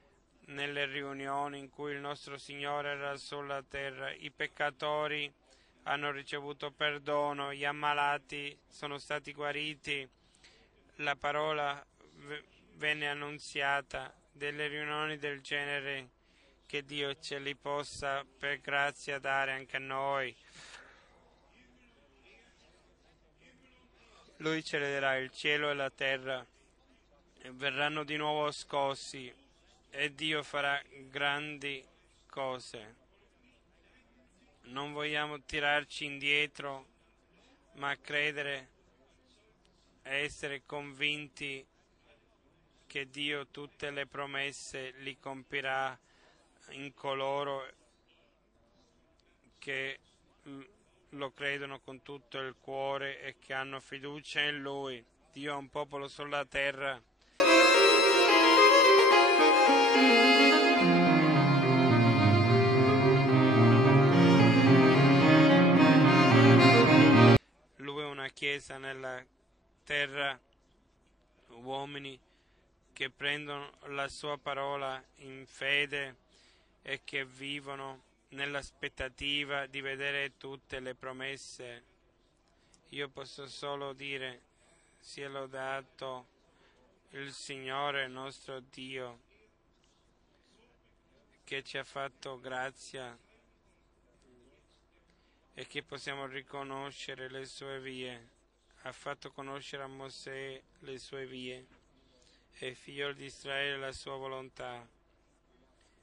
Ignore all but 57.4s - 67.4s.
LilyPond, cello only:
\new Staff \with { instrumentName = "Cello" } { \clef bass \time 12/8 \key f \phrygian \tempo 4. = 72 r1. | f8 ees8 des8 c8 bes,8 aes,8 bes,8 c8 des8 c8 bes,8 des8 | f8 bes,8 c8 des8 ees8 f8 ees8 c8 bes,8 c8 ees8 bes,8 | }